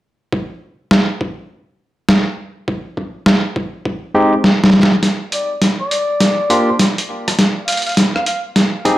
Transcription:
0.33 kick loud
0.91 snare loud
1.21 kick loud
2.09 snare loud
2.68 kick loud
2.97 kick medium
3.26 snare loud
3.56 kick loud
3.85 kick loud
4.14 4.34 G#3 loud
4.14 4.34 C4 medium
4.14 4.34 D#4 medium
4.14 4.34 G4 loud
4.44 snare medium
4.64 snare medium
4.70 snare medium
4.73 snare soft
4.80 snare soft
4.83 snare medium
4.92 snare soft
5.03 snare soft
5.03 closed hi-hat medium
5.32 5.52 D5 medium
5.32 closed hi-hat medium
5.62 snare soft
5.62 closed hi-hat medium
5.81 6.48 D5 medium
5.91 closed hi-hat medium
6.20 snare soft
6.20 closed hi-hat medium
6.50 6.69 A#3 loud
6.50 6.69 D4 medium
6.50 6.69 F4 medium
6.50 6.69 G4 loud
6.50 6.62 C5 medium
6.50 closed hi-hat medium
6.69 6.76 C5 medium
6.79 snare medium
6.79 closed hi-hat medium
6.98 closed hi-hat medium
7.28 cross-stick soft
7.28 closed hi-hat medium
7.39 snare medium
7.39 closed hi-hat medium
7.68 7.80 F5 medium
7.68 closed hi-hat medium
7.72 closed hi-hat medium
7.77 closed hi-hat soft
7.82 closed hi-hat soft
7.87 7.93 F5 medium
7.87 closed hi-hat soft
7.89 closed hi-hat soft
7.92 closed hi-hat soft
7.94 snare medium
7.94 closed hi-hat soft
7.97 closed hi-hat medium
8.16 8.23 F5 medium
8.16 cross-stick soft
8.26 8.39 F5 medium
8.26 closed hi-hat medium
8.56 snare medium
8.56 closed hi-hat medium
8.85 8.97 C4 medium
8.85 8.97 D#4 medium
8.85 8.97 G4 medium
8.85 8.97 G#4 loud
8.85 cross-stick medium
8.85 closed hi-hat medium

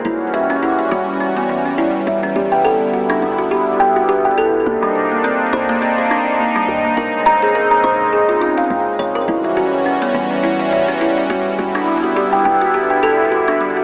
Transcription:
0.05 0.17 E1 medium
0.05 2.33 E3 medium
0.05 4.62 G3 medium
0.05 2.33 C#4 medium
0.05 0.16 E4 medium
0.05 2.33 F#4 medium
0.34 0.40 E5 loud
0.50 0.62 C#4 medium
0.63 0.74 E4 medium
0.79 0.87 E5 medium
0.91 1.51 E1 medium
0.91 1.02 F#4 loud
1.20 1.31 C#4 medium
1.36 1.45 B3 medium
1.49 2.01 B1 medium
1.49 1.65 E3 medium
1.65 1.74 C#4 medium
1.78 1.89 E4 medium
2.07 2.29 G1 medium
2.07 2.13 E5 medium
2.23 2.35 C#4 loud
2.36 2.47 G1 loud
2.36 4.64 D3 medium
2.36 4.64 B3 medium
2.36 4.64 E4 medium
2.36 2.47 G4 medium
2.52 2.60 G5 medium
2.65 2.76 A4 medium
2.93 3.04 F#4 medium
3.10 3.18 D4 loud
3.22 3.74 G1 medium
3.22 3.38 G3 medium
3.38 3.47 F#4 medium
3.51 3.62 G4 loud
3.80 3.87 G5 loud
3.96 4.08 F#4 medium
4.09 4.20 G4 loud
4.25 4.34 G5 medium
4.38 4.49 A4 loud
4.66 4.78 C2 medium
4.66 6.95 A#3 medium
4.66 4.77 A#3 medium
4.66 6.95 C4 medium
4.66 6.95 D4 medium
4.66 9.24 D#4 medium
4.83 4.91 G3 loud
4.95 5.11 C3 medium
5.11 5.20 A#3 medium
5.24 5.35 C4 loud
5.53 6.12 C2 medium
5.53 5.60 C5 loud
5.69 5.81 A#3 loud
5.82 5.93 C4 medium
5.98 6.07 C5 medium
6.11 6.63 G1 medium
6.11 6.22 D4 loud
6.40 6.51 A#3 medium
6.56 6.64 G3 medium
6.68 6.90 D#2 medium
6.68 6.84 C3 medium
6.85 6.93 A#3 medium
6.97 7.09 A#1 medium
6.97 9.26 C#3 medium
6.97 9.26 G#3 medium
6.97 9.26 C4 medium
6.97 7.08 A#4 medium
7.26 7.33 A#5 loud
7.42 7.54 G#4 medium
7.55 7.66 A#4 loud
7.71 7.80 A#5 medium
7.84 8.36 A#1 medium
7.84 7.95 C5 loud
8.13 8.24 G#4 medium
8.29 8.37 F4 medium
8.41 8.52 F4 loud
8.58 8.66 F5 medium
8.70 8.92 F1 medium
8.70 8.81 F5 medium
8.99 9.11 F1 medium
8.99 9.10 C#5 loud
9.15 9.27 A#4 loud
9.28 9.40 E1 loud
9.28 11.56 E3 medium
9.28 13.84 G3 medium
9.28 11.56 C#4 medium
9.28 9.39 E4 medium
9.28 11.56 F#4 medium
9.44 9.53 E5 medium
9.57 9.68 F#4 medium
9.86 9.97 C#4 medium
10.02 10.10 B3 loud
10.15 10.74 E1 medium
10.15 10.30 E3 medium
10.31 10.39 C#4 medium
10.43 10.54 E4 loud
10.59 10.68 E5 medium
10.72 11.24 B1 medium
10.72 10.79 E5 loud
10.88 11.00 C#4 medium
11.01 11.12 E4 loud
11.17 11.26 E5 medium
11.30 11.52 G1 medium
11.30 11.41 F#4 loud
11.59 11.71 G1 loud
11.59 13.84 D3 medium
11.59 13.84 B3 medium
11.59 13.84 E4 medium
11.59 11.70 F#4 medium
11.75 11.84 D4 loud
11.88 12.03 G3 medium
12.04 12.12 F#4 medium
12.16 12.27 G4 loud
12.33 12.41 G5 medium
12.45 12.97 G1 medium
12.45 12.52 G5 loud
12.61 12.74 F#4 loud
12.74 12.85 G4 loud
12.90 12.99 G5 medium
13.03 13.14 A4 loud
13.32 13.43 F#4 medium
13.48 13.57 D4 loud
13.61 13.76 G3 medium
13.77 13.84 F#4 medium

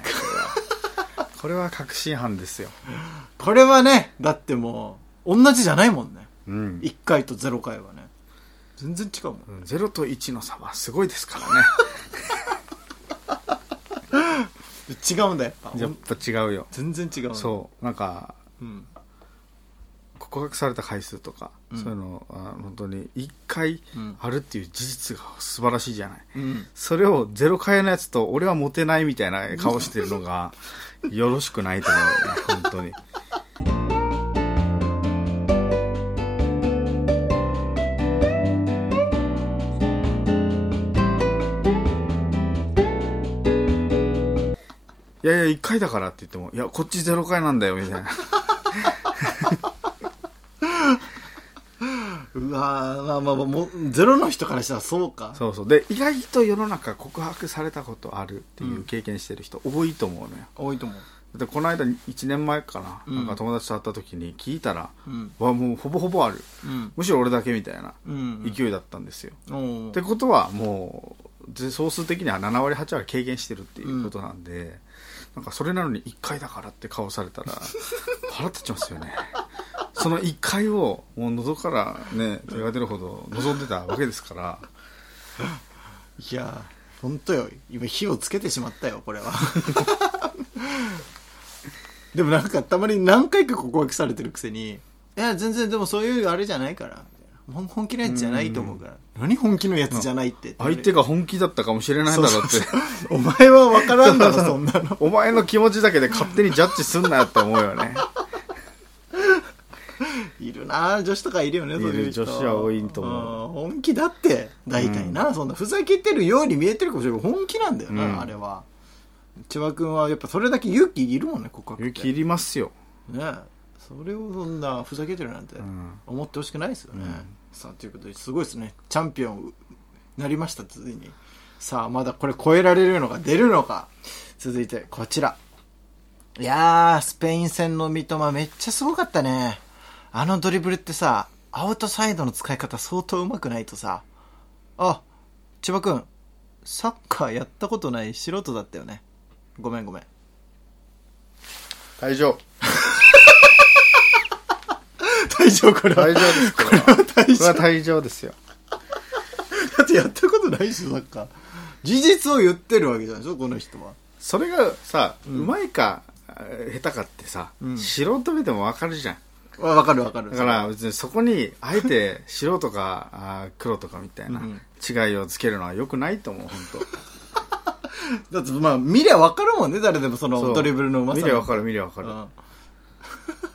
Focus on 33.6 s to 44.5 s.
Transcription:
33.66 34.53 A#1 medium
33.66 34.55 A#2 medium
33.66 34.11 F3 soft
33.66 34.11 A3 soft
33.66 34.11 D4 medium
33.66 33.88 C5 medium
33.66 kick medium
33.66 snare soft
33.89 34.36 A#4 medium
33.89 snare soft
34.11 cross-stick medium
34.11 snare soft
34.34 34.99 F3 medium
34.34 34.99 A3 medium
34.34 34.99 D4 medium
34.34 34.81 A4 medium
34.34 kick soft
34.34 snare soft
34.57 34.78 F2 medium
34.57 35.46 F2 soft
34.57 kick medium
34.57 cross-stick medium
34.57 snare soft
34.80 35.44 F2 medium
34.80 35.45 C5 medium
34.80 snare soft
35.02 35.45 F3 medium
35.02 35.45 A3 medium
35.02 35.45 D4 medium
35.02 snare soft
35.25 kick soft
35.25 snare soft
35.48 36.35 G1 medium
35.48 36.37 G3 medium
35.48 35.94 B3 medium
35.48 35.94 F4 soft
35.48 35.94 A4 medium
35.48 35.71 D5 medium
35.48 kick medium
35.48 cross-stick medium
35.48 snare soft
35.71 37.08 B4 medium
35.71 snare soft
35.94 snare soft
36.16 36.58 B3 medium
36.16 36.59 F4 medium
36.16 36.59 A4 medium
36.16 kick soft
36.16 snare soft
36.39 36.60 D2 medium
36.39 37.28 D3 soft
36.39 kick medium
36.39 cross-stick medium
36.39 snare soft
36.62 37.27 D2 medium
36.62 37.27 B3 medium
36.62 37.27 F4 soft
36.62 37.27 A4 medium
36.62 snare soft
36.85 snare soft
37.08 37.30 D5 medium
37.08 kick soft
37.08 cross-stick soft
37.08 snare soft
37.30 38.17 C2 medium
37.30 38.19 C3 soft
37.30 37.76 E3 soft
37.30 37.76 D4 medium
37.30 37.76 C5 medium
37.30 kick medium
37.30 snare soft
37.53 snare soft
37.76 38.19 E5 medium
37.76 cross-stick medium
37.76 snare soft
37.98 38.63 E3 medium
37.98 38.63 B3 medium
37.98 38.63 D4 medium
37.98 kick soft
37.98 snare soft
38.21 39.10 G2 medium
38.21 38.43 G2 medium
38.21 38.91 E5 medium
38.21 kick medium
38.21 cross-stick medium
38.21 snare soft
38.43 39.08 G2 medium
38.43 snare soft
38.67 38.96 E3 medium
38.67 38.96 B3 medium
38.67 38.96 D4 medium
38.67 snare soft
38.90 39.55 D5 medium
38.90 kick soft
38.90 snare soft
39.11 39.99 B1 medium
39.11 40.01 B2 soft
39.11 39.77 F#3 soft
39.11 39.77 A3 soft
39.11 39.77 D4 medium
39.11 kick medium
39.11 cross-stick medium
39.11 snare soft
39.35 snare soft
39.59 snare soft
39.80 40.22 G#3 medium
39.80 40.23 C4 medium
39.80 40.23 D4 medium
39.80 kick soft
39.80 snare soft
40.04 40.25 A#1 medium
40.04 40.92 A#2 soft
40.04 kick medium
40.04 cross-stick medium
40.04 snare soft
40.26 40.91 F2 medium
40.26 40.91 G#3 medium
40.26 40.91 C4 medium
40.26 40.91 D4 medium
40.26 snare soft
40.49 snare soft
40.72 kick soft
40.72 cross-stick medium
40.72 snare soft
40.94 41.82 A1 medium
40.94 41.83 A2 medium
40.94 41.59 G3 soft
40.94 41.59 C4 soft
40.94 41.60 E4 medium
40.94 41.17 C5 medium
40.94 kick medium
40.94 snare soft
41.17 41.61 B4 medium
41.17 snare soft
41.40 cross-stick medium
41.40 snare soft
41.63 42.28 G3 medium
41.63 42.28 C4 medium
41.63 42.28 E4 medium
41.63 42.76 A4 medium
41.63 kick soft
41.63 snare soft
41.86 42.07 E2 medium
41.86 42.75 E3 medium
41.86 kick medium
41.86 cross-stick medium
41.86 snare soft
42.09 42.73 E2 medium
42.09 snare soft
42.31 42.61 G3 medium
42.31 42.61 C4 soft
42.31 42.62 E4 medium
42.31 snare soft
42.54 kick soft
42.54 snare soft
42.77 43.64 B1 medium
42.77 43.66 B2 soft
42.77 43.22 A3 soft
42.77 43.23 D4 soft
42.77 43.23 F4 soft
42.77 43.41 A4 medium
42.77 kick medium
42.77 cross-stick medium
42.77 snare soft
43.00 snare soft
43.23 snare soft
43.45 43.87 B3 medium
43.45 43.87 D4 soft
43.45 44.10 G#4 medium
43.45 43.87 G#4 medium
43.45 kick soft
43.45 snare soft
43.68 43.89 E2 medium
43.68 44.54 E3 soft
43.68 kick medium
43.68 cross-stick medium
43.68 snare soft
43.90 44.54 B1 medium
43.90 44.54 B3 medium
43.90 44.54 D4 soft
43.90 44.54 G#4 medium
43.90 snare soft
44.13 snare soft
44.36 kick soft
44.36 cross-stick soft
44.36 snare soft

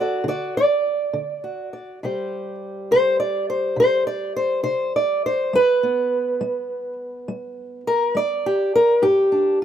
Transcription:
0.00 0.27 F#4 medium
0.00 0.27 D5 medium
0.24 0.78 D3 medium
0.28 0.56 F#4 medium
0.28 0.56 D5 medium
0.57 1.72 D5 loud
1.13 1.66 D3 medium
1.44 1.98 F#4 soft
1.73 1.98 D5 soft
2.03 2.55 C3 medium
2.03 5.52 G3 medium
2.03 5.55 G4 medium
2.03 2.91 C5 soft
2.91 3.43 C3 medium
2.91 3.19 C5 loud
3.20 3.48 D5 medium
3.50 3.78 C5 medium
3.76 4.29 C3 medium
3.76 4.06 C5 loud
4.07 4.36 D5 medium
4.36 4.62 C5 medium
4.63 5.16 C3 medium
4.63 4.93 C5 medium
4.96 5.24 D5 medium
5.26 5.54 C5 medium
5.53 6.05 G3 medium
5.53 7.29 B4 loud
5.83 9.00 B3 soft
6.41 6.93 G3 medium
7.28 7.80 G3 medium
7.87 8.16 A#4 loud
8.15 8.67 G3 medium
8.15 9.02 D5 medium
8.46 8.74 G4 medium
8.75 9.04 A#4 loud
9.02 9.55 G2 medium
9.02 9.65 G4 medium
9.32 9.61 D4 soft

